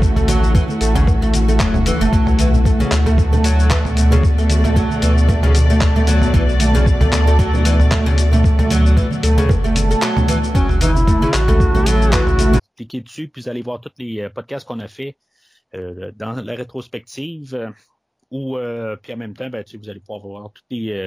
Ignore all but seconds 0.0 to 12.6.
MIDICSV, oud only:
0, 0, Header, 1, 2, 480
1, 0, Start_track
1, 0, Tempo, 526316
1, 21, Time_signature, 4, 2, 24, 8
1, 11489, End_track
2, 0, Start_track
2, 0, Title_t, "Oud"
2, 0, Program_c, 0, 24
2, 0, Note_on_c, 0, 57, 69
2, 140, Note_off_c, 0, 57, 0
2, 152, Note_on_c, 0, 57, 70
2, 255, Note_off_c, 0, 57, 0
2, 259, Note_on_c, 0, 54, 96
2, 489, Note_off_c, 0, 54, 0
2, 499, Note_on_c, 0, 52, 85
2, 576, Note_off_c, 0, 52, 0
2, 740, Note_on_c, 0, 57, 65
2, 866, Note_off_c, 0, 57, 0
2, 871, Note_on_c, 0, 49, 94
2, 974, Note_off_c, 0, 49, 0
2, 1114, Note_on_c, 0, 57, 71
2, 1210, Note_off_c, 0, 57, 0
2, 1353, Note_on_c, 0, 57, 68
2, 1450, Note_off_c, 0, 57, 0
2, 1460, Note_on_c, 0, 54, 77
2, 1580, Note_off_c, 0, 54, 0
2, 1702, Note_on_c, 0, 52, 98
2, 1827, Note_off_c, 0, 52, 0
2, 1834, Note_on_c, 0, 57, 94
2, 1936, Note_off_c, 0, 57, 0
2, 1942, Note_on_c, 0, 54, 87
2, 2171, Note_off_c, 0, 54, 0
2, 2182, Note_on_c, 0, 52, 92
2, 2257, Note_off_c, 0, 52, 0
2, 2424, Note_on_c, 0, 57, 67
2, 2548, Note_off_c, 0, 57, 0
2, 2555, Note_on_c, 0, 49, 95
2, 2656, Note_off_c, 0, 49, 0
2, 2795, Note_on_c, 0, 57, 70
2, 3021, Note_off_c, 0, 57, 0
2, 3034, Note_on_c, 0, 57, 68
2, 3136, Note_off_c, 0, 57, 0
2, 3142, Note_on_c, 0, 54, 97
2, 3370, Note_off_c, 0, 54, 0
2, 3382, Note_on_c, 0, 52, 93
2, 3457, Note_off_c, 0, 52, 0
2, 3622, Note_on_c, 0, 57, 66
2, 3748, Note_off_c, 0, 57, 0
2, 3757, Note_on_c, 0, 49, 96
2, 3857, Note_off_c, 0, 49, 0
2, 3998, Note_on_c, 0, 57, 69
2, 4222, Note_off_c, 0, 57, 0
2, 4237, Note_on_c, 0, 57, 69
2, 4337, Note_off_c, 0, 57, 0
2, 4344, Note_on_c, 0, 54, 87
2, 4572, Note_off_c, 0, 54, 0
2, 4583, Note_on_c, 0, 52, 92
2, 4658, Note_off_c, 0, 52, 0
2, 4823, Note_on_c, 0, 57, 78
2, 4948, Note_off_c, 0, 57, 0
2, 4956, Note_on_c, 0, 49, 93
2, 5057, Note_off_c, 0, 49, 0
2, 5198, Note_on_c, 0, 57, 72
2, 5422, Note_off_c, 0, 57, 0
2, 5436, Note_on_c, 0, 57, 71
2, 5537, Note_off_c, 0, 57, 0
2, 5541, Note_on_c, 0, 54, 91
2, 5770, Note_off_c, 0, 54, 0
2, 5781, Note_on_c, 0, 52, 92
2, 5857, Note_off_c, 0, 52, 0
2, 6021, Note_on_c, 0, 57, 76
2, 6147, Note_off_c, 0, 57, 0
2, 6153, Note_on_c, 0, 49, 99
2, 6255, Note_off_c, 0, 49, 0
2, 6393, Note_on_c, 0, 57, 69
2, 6620, Note_off_c, 0, 57, 0
2, 6634, Note_on_c, 0, 57, 74
2, 6736, Note_off_c, 0, 57, 0
2, 6740, Note_on_c, 0, 54, 94
2, 6970, Note_off_c, 0, 54, 0
2, 6980, Note_on_c, 0, 52, 101
2, 7056, Note_off_c, 0, 52, 0
2, 7221, Note_on_c, 0, 57, 74
2, 7347, Note_off_c, 0, 57, 0
2, 7353, Note_on_c, 0, 49, 95
2, 7455, Note_off_c, 0, 49, 0
2, 7595, Note_on_c, 0, 57, 74
2, 7821, Note_off_c, 0, 57, 0
2, 7835, Note_on_c, 0, 57, 71
2, 7936, Note_off_c, 0, 57, 0
2, 7944, Note_on_c, 0, 54, 100
2, 8172, Note_off_c, 0, 54, 0
2, 8183, Note_on_c, 0, 52, 86
2, 8258, Note_off_c, 0, 52, 0
2, 8420, Note_on_c, 0, 57, 69
2, 8547, Note_off_c, 0, 57, 0
2, 8553, Note_on_c, 0, 49, 92
2, 8655, Note_off_c, 0, 49, 0
2, 8794, Note_on_c, 0, 57, 69
2, 9020, Note_off_c, 0, 57, 0
2, 9036, Note_on_c, 0, 57, 67
2, 9136, Note_off_c, 0, 57, 0
2, 9142, Note_on_c, 0, 54, 93
2, 9371, Note_off_c, 0, 54, 0
2, 9381, Note_on_c, 0, 52, 96
2, 9457, Note_off_c, 0, 52, 0
2, 9622, Note_on_c, 0, 54, 91
2, 9851, Note_off_c, 0, 54, 0
2, 9861, Note_on_c, 0, 52, 100
2, 9937, Note_off_c, 0, 52, 0
2, 10101, Note_on_c, 0, 57, 71
2, 10227, Note_off_c, 0, 57, 0
2, 10234, Note_on_c, 0, 49, 90
2, 10336, Note_off_c, 0, 49, 0
2, 10474, Note_on_c, 0, 57, 72
2, 10701, Note_off_c, 0, 57, 0
2, 10714, Note_on_c, 0, 57, 68
2, 10815, Note_off_c, 0, 57, 0
2, 10821, Note_on_c, 0, 54, 103
2, 11050, Note_off_c, 0, 54, 0
2, 11060, Note_on_c, 0, 52, 98
2, 11136, Note_off_c, 0, 52, 0
2, 11301, Note_on_c, 0, 57, 73
2, 11427, Note_off_c, 0, 57, 0
2, 11432, Note_on_c, 0, 49, 96
2, 11489, Note_off_c, 0, 49, 0
2, 11489, End_track
0, 0, End_of_file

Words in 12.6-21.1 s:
cliquez dessus, puis vous allez voir tous les euh, podcasts qu'on a fait euh, dans la rétrospective. euh, ou euh, puis en même temps, ben, tu vous allez pouvoir voir toutes les euh,